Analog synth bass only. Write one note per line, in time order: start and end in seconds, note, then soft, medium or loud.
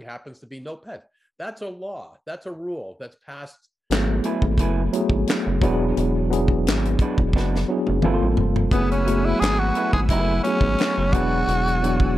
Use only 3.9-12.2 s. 3.90 4.20 G#1 medium
4.43 4.60 G#1 medium
4.58 4.89 F#1 medium
5.10 5.25 G#1 medium
5.47 5.64 F#1 medium
5.62 5.93 E1 loud
5.97 6.68 E1 loud
6.66 6.96 G#1 medium
7.19 7.35 E1 medium
7.34 7.65 F#1 loud
7.89 8.02 F#1 medium
8.04 8.20 G1 medium
8.22 8.36 A1 medium
8.38 8.68 F1 medium
8.72 9.34 F#1 medium
9.42 9.72 G#1 medium
9.94 10.11 G#1 medium
10.09 10.40 F#1 loud
10.61 10.76 G#1 medium
10.98 11.15 F#1 medium
11.13 11.44 E1 medium
11.48 12.17 E1 medium